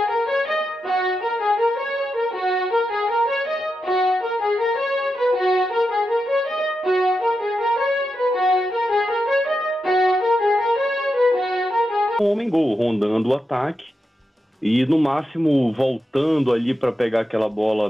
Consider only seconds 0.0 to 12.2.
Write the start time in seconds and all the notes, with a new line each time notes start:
0.10 A#4
0.29 C#5
0.47 D#5
0.85 F#4
1.22 A#4
1.41 G#4
1.60 A#4
1.79 C#5
2.16 A#4
2.35 F#4
2.72 A#4
2.91 G#4
3.10 A#4
3.29 C#5
3.47 D#5
3.85 F#4
4.23 A#4
4.41 G#4
4.60 A#4
4.79 C#5
5.16 B4
5.35 F#4
5.72 A#4
5.91 G#4
6.10 A#4
6.29 C#5
6.47 D#5
6.85 F#4
7.22 A#4
7.41 G#4
7.60 A#4
7.79 C#5
8.16 B4
8.35 F#4
8.72 A#4
8.91 G#4
9.10 A#4
9.29 C#5
9.47 D#5
9.85 F#4
10.22 A#4
10.41 G#4
10.60 A#4
10.79 C#5
11.16 B4
11.35 F#4
11.72 A#4
11.91 G#4
12.10 A#4